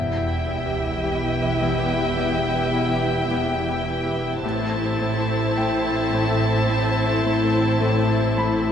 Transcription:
0.00 4.40 E1 soft
0.00 0.45 E2 soft
0.00 4.40 E2 soft
0.00 4.40 B3 soft
0.00 4.40 E4 soft
0.00 4.39 G4 soft
0.00 4.40 G4 soft
0.00 4.40 B4 medium
0.00 3.27 E5 soft
0.00 4.40 E5 soft
0.00 4.40 E5 medium
0.00 4.40 G5 soft
0.00 sub drop soft
0.46 1.60 E2 soft
1.04 3.87 E3 soft
1.61 2.16 E2 medium
2.17 2.73 E2 soft
2.74 3.29 E2 soft
3.31 4.48 E2 soft
3.88 4.48 E3 soft
4.43 8.71 A1 soft
4.43 8.71 A2 soft
4.43 4.99 A2 medium
4.43 8.71 C4 medium
4.43 8.71 E4 soft
4.43 8.71 A4 medium
4.43 8.71 C5 soft
4.43 8.71 E5 medium
4.43 8.71 A5 soft
5.01 6.11 A2 soft
5.57 8.36 A3 soft
5.57 8.71 G5 soft
6.12 6.68 A2 medium
6.69 7.24 A2 soft
7.25 7.79 A2 soft
7.81 8.71 A2 medium
8.37 8.71 A3 soft
8.37 8.71 B5 soft

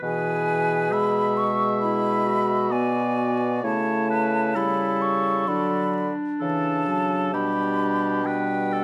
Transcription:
0.03 3.60 B2 medium
0.03 0.94 E3 medium
0.03 1.51 G#4 soft
0.03 0.93 B4 medium
0.03 0.95 G#5 medium
0.92 2.73 G#3 medium
0.92 2.73 E5 soft
0.92 1.39 B5 medium
1.37 1.79 C#6 medium
1.80 2.28 E4 soft
1.80 2.74 B5 medium
2.26 3.65 F#4 medium
2.71 3.63 B3 medium
2.71 3.65 D5 soft
2.71 3.64 G#5 medium
3.63 5.44 C#3 medium
3.63 4.57 A3 medium
3.63 4.55 E4 soft
3.63 4.10 C#5 medium
3.63 4.58 A5 medium
4.10 4.56 B4 medium
4.55 5.48 G3 medium
4.55 5.45 E4 soft
4.55 6.12 A4 medium
4.55 5.03 B5 medium
5.02 5.49 C#6 medium
5.46 6.12 D3 medium
5.46 6.12 F#3 soft
5.46 7.30 D4 soft
5.46 6.13 B5 medium
6.40 7.35 C#3 medium
6.40 6.89 E3 medium
6.40 7.29 A4 soft
6.40 7.36 A5 medium
6.87 7.35 F#3 soft
7.33 8.83 B2 soft
7.33 8.24 G3 soft
7.33 8.83 D4 soft
7.33 8.28 G4 soft
7.33 8.26 B5 medium
8.25 8.83 G3 soft
8.25 8.74 B4 soft
8.25 8.83 G5 medium
8.73 8.83 A4 soft

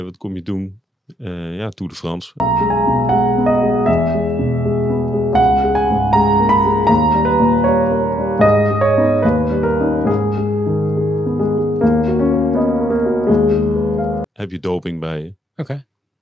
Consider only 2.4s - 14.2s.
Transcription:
2.40 3.83 B1 soft
2.40 2.71 A#5 medium
2.60 3.01 G#3 soft
2.70 3.10 G#5 medium
2.87 3.27 B2 soft
3.09 3.53 G#3 soft
3.09 3.49 F#5 medium
3.37 3.78 B3 soft
3.46 3.86 D#5 medium
3.63 3.88 G#3 soft
3.86 5.35 E2 medium
3.86 4.25 E5 medium
4.14 4.54 G#3 soft
4.39 4.79 B2 soft
4.65 5.04 G#3 soft
4.90 5.29 B3 soft
5.13 5.38 G#3 soft
5.33 6.82 C#2 medium
5.33 5.75 F#5 medium
5.64 6.04 G#3 soft
5.75 6.13 G#5 medium
5.90 6.30 G#2 soft
6.13 6.55 G#3 soft
6.13 6.51 A#5 medium
6.40 6.80 A#3 soft
6.49 6.88 B5 medium
6.65 6.90 G#3 soft
6.87 8.39 D#2 medium
6.87 7.26 A#5 medium
7.14 7.55 G3 soft
7.25 7.64 B4 medium
7.40 7.81 A#2 soft
7.64 8.07 G3 soft
7.64 8.42 C#5 medium
7.91 8.33 A#3 soft
8.18 8.44 G3 soft
8.39 9.19 G#2 medium
8.39 8.82 D#5 medium
8.71 9.13 G#3 soft
8.81 9.22 C#5 medium
8.97 9.21 B3 soft
8.97 9.21 D#4 soft
9.22 10.06 D#2 medium
9.22 9.65 B4 medium
9.51 9.96 G3 soft
9.63 10.07 A#4 medium
9.80 10.06 C#4 soft
9.80 10.06 D#4 soft
10.05 11.76 G#2 soft
10.05 11.39 G#4 medium
10.37 10.84 G#3 soft
10.66 11.13 D#3 soft
10.97 11.38 G#3 soft
11.26 11.71 B3 soft
11.39 11.56 G#3 medium
11.58 11.83 G#3 soft
11.81 13.26 D#2 soft
11.81 12.19 A#3 medium
12.08 12.47 F#4 soft
12.19 12.57 C#4 medium
12.33 12.72 A#4 soft
12.55 12.92 B3 medium
12.55 12.95 D#5 soft
12.80 13.19 A#4 soft
12.90 13.28 A#3 medium
13.06 13.29 F#4 soft
13.27 14.24 D#2 soft
13.27 13.99 G#3 medium
13.52 13.90 G#4 soft
13.76 14.14 B4 soft
13.98 14.24 F5 soft

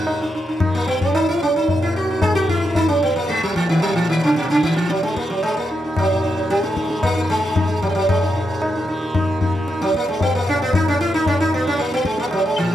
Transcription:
0.00 1.18 D#2 medium
0.00 1.72 A#2 medium
0.00 0.07 D#3 medium
0.00 0.30 G#3 medium
0.07 0.63 D#3 medium
0.07 0.20 D#4 soft
0.07 tabla na medium
0.22 0.34 D#4 soft
0.35 0.47 D#4 soft
0.49 0.60 D#4 soft
0.60 2.28 D#3 medium
0.60 0.86 D#4 soft
0.60 tabla na medium
0.60 tabla ge medium
0.75 0.87 A#3 medium
0.87 1.01 B3 loud
0.87 tabla te medium
1.01 1.14 C#4 medium
1.01 tabla ge medium
1.15 3.38 D#2 medium
1.15 1.28 D#4 loud
1.15 tabla na medium
1.29 1.42 E4 medium
1.43 1.56 C#4 medium
1.56 1.68 D#4 medium
1.68 1.94 D#4 soft
1.68 tabla tin medium
1.68 tabla ge medium
1.73 3.92 A#2 medium
1.82 1.96 E4 medium
1.96 2.22 F#4 medium
2.11 2.35 D#4 soft
2.22 2.35 G#4 loud
2.22 tabla na medium
2.22 tabla ge medium
2.28 2.83 D#3 medium
2.35 2.49 F#4 loud
2.49 2.77 E4 loud
2.49 tabla ge medium
2.63 2.75 D#4 soft
2.75 2.88 D#4 loud
2.75 tabla tin medium
2.75 tabla ge medium
2.83 4.46 D#3 medium
2.88 3.01 C#4 loud
3.03 3.15 B3 loud
3.16 3.30 A#3 medium
3.29 3.43 G#3 loud
3.29 tabla te medium
3.39 5.57 D#2 medium
3.39 tabla te medium
3.43 3.55 F#3 medium
3.56 3.68 E3 medium
3.56 tabla ke medium
3.69 3.82 D#3 medium
3.69 tabla te medium
3.82 3.95 F#3 loud
3.82 tabla na medium
3.92 6.11 A#2 medium
3.92 4.09 E3 medium
4.09 4.23 D#3 medium
4.24 4.36 C#3 medium
4.36 4.50 B2 loud
4.36 tabla te medium
4.46 5.02 D#3 medium
4.46 tabla te medium
4.51 4.63 C#3 loud
4.63 4.76 D#3 medium
4.63 tabla ke medium
4.76 4.90 E3 medium
4.76 tabla te medium
4.90 5.03 F#3 loud
4.90 tabla te medium
5.02 6.66 D#3 medium
5.02 5.16 G#3 medium
5.02 tabla te medium
5.16 5.30 A#3 medium
5.16 tabla ke medium
5.30 5.43 F#3 medium
5.30 tabla te medium
5.43 5.56 G#3 loud
5.43 tabla na medium
5.57 7.75 D#2 medium
5.57 5.69 A#3 medium
5.71 5.83 D#4 soft
5.84 6.08 D#4 soft
5.97 6.50 F#3 medium
5.97 tabla na medium
5.97 tabla ge medium
6.11 8.29 A#2 medium
6.11 6.23 D#4 soft
6.24 6.36 D#4 soft
6.37 6.62 D#4 soft
6.50 7.03 G#3 loud
6.50 tabla te medium
6.63 7.20 D#3 medium
6.63 6.75 D#4 soft
6.63 tabla te medium
6.77 6.89 D#4 soft
6.77 tabla ke medium
6.90 7.14 D#4 soft
6.90 tabla te medium
7.03 7.29 A#3 loud
7.03 tabla na medium
7.03 tabla ge medium
7.16 7.41 D#4 soft
7.20 8.84 D#3 medium
7.29 7.82 G#3 loud
7.29 tabla te medium
7.42 7.54 D#4 soft
7.56 7.68 D#4 soft
7.56 tabla na medium
7.56 tabla ge medium
7.69 7.94 D#4 soft
7.75 9.92 D#2 medium
7.82 7.88 F#3 medium
7.82 tabla ge medium
7.89 7.94 G#3 medium
7.95 8.08 F#3 medium
8.09 8.85 G#3 medium
8.09 tabla na loud
8.09 tabla ge loud
8.22 8.34 D#4 soft
8.29 10.45 A#2 medium
8.36 8.60 D#4 soft
8.62 8.74 D#4 soft
8.62 tabla na medium
8.76 8.87 D#4 soft
8.84 9.36 D#3 medium
8.88 9.00 D#4 soft
8.88 tabla na medium
9.01 9.14 D#4 soft
9.15 9.40 D#4 soft
9.15 tabla na medium
9.15 tabla ge medium
9.36 10.99 D#3 medium
9.41 9.54 D#4 soft
9.41 tabla ge medium
9.55 9.67 D#4 soft
9.68 9.93 D#4 soft
9.68 tabla te medium
9.81 9.95 F#3 medium
9.81 tabla te medium
9.92 12.06 D#2 medium
9.92 tabla ke medium
9.96 10.08 A#3 medium
10.08 10.22 G#3 medium
10.08 tabla te medium
10.21 10.35 B3 loud
10.21 tabla tin medium
10.21 tabla ge medium
10.35 10.48 A#3 medium
10.45 12.61 A#2 medium
10.45 10.62 C#4 loud
10.62 10.75 B3 loud
10.73 10.88 D#4 loud
10.73 tabla na medium
10.73 tabla ge medium
10.88 11.00 C#4 loud
10.99 11.53 D#3 medium
10.99 11.14 E4 loud
10.99 tabla te medium
11.14 11.26 D#4 loud
11.26 11.40 C#4 loud
11.26 tabla tin medium
11.26 tabla ge medium
11.40 11.54 D#4 loud
11.53 12.74 D#3 medium
11.53 11.67 B3 loud
11.53 tabla na medium
11.67 11.80 C#4 loud
11.78 11.93 A#3 loud
11.78 tabla te medium
11.92 12.05 B3 loud
11.92 tabla te medium
12.05 12.74 D#2 medium
12.05 12.19 G#3 medium
12.05 tabla ke medium
12.18 12.27 A#3 medium
12.18 tabla te medium
12.28 12.31 G#3 medium
12.28 tabla na medium
12.33 12.45 F#3 medium
12.46 12.59 G#3 medium
12.58 12.74 A#2 medium
12.58 12.72 E3 medium

